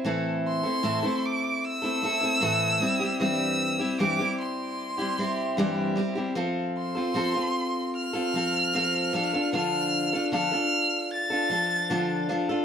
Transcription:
X:1
M:4/4
L:1/16
Q:1/4=76
K:Aphr
V:1 name="Violin"
z2 c'4 d'2 e'8 | e'4 d'2 c'8 z2 | z2 c'6 f'8 | f'4 f'4 a'6 z2 |]
V:2 name="Steel-string acoustic guitar"
[A,,E,A,CEA]3 [A,CEA] [A,,E,A,CEA] [A,CEA]4 [A,CEA] [A,CEA] [A,CEA] [A,,E,A,CEA]2 [G,CEG] [G,CEG] | [G,,E,G,CEG]3 [G,CEG] [G,,E,G,CEG] [G,CEG]4 [G,CEG] [G,CEG]2 [G,,E,G,CEG]2 [G,CEG] [G,CEG] | [F,CFA]3 [CFA] [F,CFA] [CFA]4 [CFA] [F,CFA]2 [F,CFA]2 [F,DFA] [DFA] | [D,F,DFA]3 [DFA] [D,F,DFA] [DFA]4 [DFA] [F,DFA]2 [D,F,DFA]2 [F,DFA] [DFA] |]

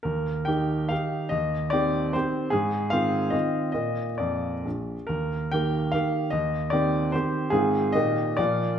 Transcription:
X:1
M:3/4
L:1/8
Q:1/4=144
K:Eb
V:1 name="Grand piano"
[E,,B]2 [E,EGg]2 [E,EGf]2 | [E,,e]2 [E,CGd]2 [E,CGc]2 | [A,,A]2 [E,CFf]2 [E,CFe]2 | [B,,B,Fe]2 [F,,d]2 B,,,2 |
[E,,B]2 [E,B,Gg]2 [E,B,Gf]2 | [E,,e]2 [E,CGd]2 [E,CGc]2 | [A,,E,CFA]2 [B,,E,B,Ge]2 [B,,F,B,Fd]2 |]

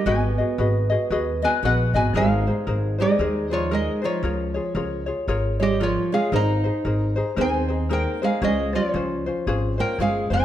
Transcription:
X:1
M:4/4
L:1/8
Q:"Swing" 1/4=115
K:G#m
V:1 name="Resonator guitar played with a steel bar"
[Bg]4- [Bg] [Bg] [Bf] [Bg] | [K:Ab] [Af]3 [Ge]2 [Fd] [Ae] [Fd]- | [Fd]3 z2 [Ge] [Fd] [Af] | [eb]4 [ca]2 [Bg] [Af] |
[Ae] [Fd]4 [Bg] [Af] [ca] |]
V:2 name="Ukulele"
[FGBd] [FGd] [FGBd] [FGd] [FGBd] [FGd] [FGBd] [FGd] | [K:Ab] [EABc] [EAc] [EABc] [EAc] [EABc] [EAc] [EABc] [EAc] | [FABd] [FAd] [FABd] [FAd] [FABd] [FAd] [FABd] [FAd] | [EABc] [EAc] [EABc] [EAc] [EABc] [EAc] [EABc] [EAc] |
[DFAc] [DFc] [DFAc] [DFc] [DFAc] [DFc] [DFAc] [DFc] |]
V:3 name="Steel-string acoustic guitar" clef=bass
B,4- B, B, B, B, | [K:Ab] A,3 A,2 F, A, F,- | F,3 z2 G, F, A, | E4 C2 B, A, |
A, F,4 B, A, C |]
V:4 name="Upright bass" clef=bass
G,,,2 G,,,2 D,,2 A,,, G,,, | [K:Ab] A,,,2 A,,,2 E,,4 | D,,2 D,,2 A,,,4 | A,,,2 A,,,2 E,,4 |
D,,2 D,,2 A,,,2 G,,, F,,, |]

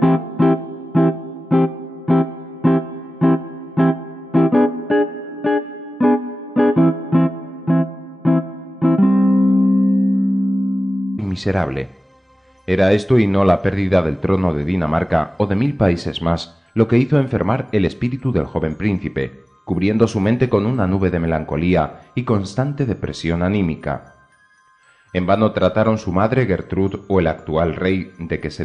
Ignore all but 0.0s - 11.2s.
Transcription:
X:1
M:12/8
L:1/8
Q:3/8=107
K:C
V:1 name="Clean electric guitar"
[E,CEG] z [E,CEG] z2 [E,CEG] z2 [E,CG] z2 [E,CEG] | z2 [E,CEG] z2 [E,CEG] z2 [E,CEG] z2 [E,CEG] | [B,D^G] z [DG] z2 [DG] z2 [B,DG] z2 [B,DG] | [E,CE] z [E,CE] z2 [E,CE] z2 [E,CE] z2 [E,CE] |
[G,C]12 |]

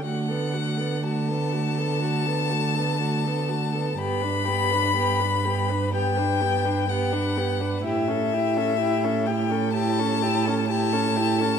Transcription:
X:1
M:4/4
L:1/16
Q:1/4=62
K:Bm
V:1 name="Violin"
f4 a12 | b8 g4 f4 | e6 g2 a4 a4 |]
V:2 name="Violin"
F A F A F A F A F A F A F A F A | G B G B G B G B G B G B G B G B | G A G A G A G A G A G A G A G A |]
V:3 name="Viola"
A, B, A, B, A, B, A, B, A, B, A, B, A, B, A, B, | B, D B, D B, D B, D B, D B, D B, D B, D | E C E C E C E C E C E C E C E C |]
V:4 name="Cello" clef=bass
D,16 | G,,16 | A,,16 |]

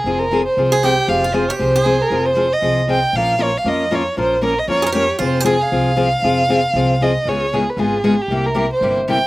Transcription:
X:1
M:4/4
L:1/16
Q:"Swing" 1/4=233
K:Fm
V:1 name="Violin"
A2 B4 c4 z2 g4 | f4 c2 d2 c6 B2- | B2 c4 e4 z2 g4 | f4 d2 f2 e4 d4 |
c4 B2 e2 d4 d4 | c4 A2 f8- f2- | f12 e4 | d4 A2 _c2 A6 G2- |
G2 B4 c4 z2 g4 |]
V:2 name="Steel-string acoustic guitar"
z8 z2 A2 G4- | G2 F4 G4 A6- | A2 z12 z2 | z16 |
z8 z2 A B G4 | F3 G A8 z4 | z16 | z16 |
z16 |]
V:3 name="Steel-string acoustic guitar"
[F,CFA]2 z2 [F,CFA]2 z2 [F,CFA]2 z2 [F,CFA]2 z2 | [F,CFA]2 z2 [F,CFA]2 z2 [F,CFA]2 z2 [F,CFA]2 z2 | [F,CFA]2 z2 [F,CFA]2 z2 [F,CFA]2 z2 [F,CFA]2 z2 | [F,B,DFB]2 z2 [F,B,DFB]2 z2 [F,B,DFB]2 z2 [F,B,DFB]2 z2 |
[F,B,DFB]2 z2 [F,B,DFB]2 z2 [F,B,DFB]2 z2 [F,B,DFB]2 z2 | [F,CFA]2 z2 [F,CFA]2 z2 [F,CFA]2 z2 [F,CFA]2 z2 | [F,CFA]2 z2 [F,CFA]2 z2 [F,CFA]2 z2 [F,CFA]2 z2 | [D,A,_CFA]2 z2 [D,A,CFA]2 z2 [D,A,CFA]2 z2 [D,A,CFA]2 z2 |
[C,G,B,=EG]2 z2 [C,G,B,EG]2 z2 [C,G,B,EG]2 z2 [C,G,B,EG]2 z2 |]
V:4 name="Upright bass" clef=bass
F,,,8 C,,8 | F,,,8 C,,8 | F,,,8 C,,8 | B,,,8 F,,8 |
B,,,8 F,,8 | F,,,8 C,,8 | F,,,8 C,,8 | D,,8 A,,,8 |
C,,8 G,,,8 |]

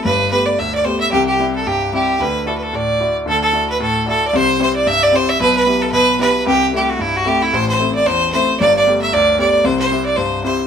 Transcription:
X:1
M:4/4
L:1/16
Q:"Swing" 1/4=225
K:Dmix
V:1 name="Fiddle"
B4 B2 d2 e2 d2 c2 e2 | G2 G4 A2 G4 G4 | B4 A3/2 B/2 A2 d6 z2 | A2 A4 B2 A4 A3 d |
c4 c2 d2 e2 d2 c2 e2 | B2 B4 A2 B4 B4 | G4 G2 F2 E2 F2 G2 E2 | c2 c4 d2 c4 c4 |
d2 d4 e2 d4 d4 | c2 c4 d2 c4 c4 |]
V:2 name="Grand piano"
[G,,,G,,]4 [A,B,G]4 D,,4 [A,B,G]4 | [C,,C,]4 [G,CE]4 G,,4 [G,CE]4 | [D,,D,]4 [DEF]4 A,,4 [DEF]4 | [D,,D,]4 [DEF]4 A,,4 [DEF]4 |
[C,,C,]4 [CEG]4 G,,4 [CEG]4 | [B,,,B,,]4 [B,EG]4 B,,4 [B,EG]4 | [C,,C,]4 [A,CE]4 G,,4 [A,CE]4 | [A,,,A,,]4 [A,CE]4 E,,4 [A,CE]4 |
[G,,,G,,]4 [A,B,G]4 D,,4 [A,B,G]4 | [C,,C,]4 [CEG]4 G,,4 [CEG]4 |]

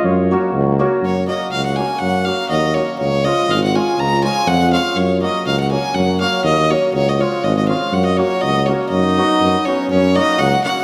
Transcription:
X:1
M:2/4
L:1/16
Q:"Swing 16ths" 1/4=122
K:F#
V:1 name="Violin"
z8 | c2 d2 e f g2 | f2 e2 d2 c2 | c2 d2 e f g2 |
a2 g2 f2 e2 | c2 d2 e f g2 | f2 e2 d2 c2 | c d c2 d d e2 |
f d c2 d2 c2 | d6 c2 | c2 d2 f2 f2 |]
V:2 name="Trumpet"
c4 z4 | z8 | z8 | z8 |
z8 | z8 | z8 | z8 |
z8 | D6 C2 | C2 D2 F2 F2 |]
V:3 name="Hammered dulcimer"
z2 [F,A,CF]2 z2 [F,A,CF]2 | z2 [F,A,CF]2 z2 [F,A,CF]2 | z2 [F,A,CF]2 z2 [F,A,CF]2 | z2 [E,G,CE]2 z2 [E,G,CE]2 |
z2 [E,G,CE]2 z2 [E,G,CE]2 | z2 [F,A,CF]2 z2 [F,A,CF]2 | z2 [F,A,CF]2 z2 [F,A,CF]2 | z2 [E,G,CE]2 z2 [E,G,CE]2 |
z2 [F,A,CF]2 z2 [F,A,CF]2 | z2 [F,B,DF]2 z2 [F,B,DF]2 | z2 [F,A,CF]2 z2 [F,A,CF]2 |]
V:4 name="Tuba" clef=bass
F,,4 C,,4 | F,,4 C,,4 | F,,4 D,,4 | C,,4 G,,,4 |
C,,4 E,,4 | F,,4 C,,4 | F,,4 D,,4 | C,,4 G,,,4 |
F,,4 C,,4 | F,,4 F,,2 z2 | F,,4 C,,2 z2 |]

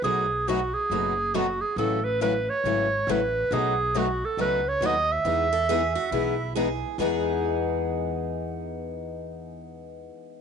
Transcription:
X:1
M:4/4
L:1/8
Q:"Swing" 1/4=138
K:E
V:1 name="Clarinet"
G2 F G3 F G | A B B c3 B2 | G2 F A B c d e- | e6 z2 |
z8 | z8 |]
V:2 name="Steel-string acoustic guitar"
z8 | z8 | z8 | z A G F E2 G2 |
G8- | G8 |]
V:3 name="Steel-string acoustic guitar"
[B,,F,A,DFB] z [B,,F,A,DFB] z [B,,F,A,DFB] z [B,,F,A,DFB] z | [C,F,CE] z [C,F,CE] z [C,F,CE] z [C,F,CE] z | [B,,F,A,DFB] z [B,,F,A,DFB] z [B,,F,A,DFB] z [B,,F,A,DFB] z | [E,G,B,DG] z [E,G,B,DG] z [E,G,B,DG] z [E,G,B,DG] z |
[E,G,B,DG]8- | [E,G,B,DG]8 |]
V:4 name="Steel-string acoustic guitar"
[B,,F,A,DF] z [B,,F,A,DF] z [B,,F,A,DF] z [B,,F,A,DF] z | [C,E,A,CF] z [C,E,A,CF] z [C,E,A,CF] z [C,E,A,CF] z | [B,,F,A,DF] z [B,,F,A,DF] z [B,,F,A,DF] z [B,,F,A,DF] z | [E,B,DG] z [E,B,DG] z [E,B,DG] z [E,B,DG] z |
[E,B,DG]8- | [E,B,DG]8 |]
V:5 name="Upright bass" clef=bass
B,,,4 F,,,4 | A,,,4 G,,,2 A,,,2 | B,,,4 C,,2 D,,2 | E,,4 B,,,4 |
E,,8- | E,,8 |]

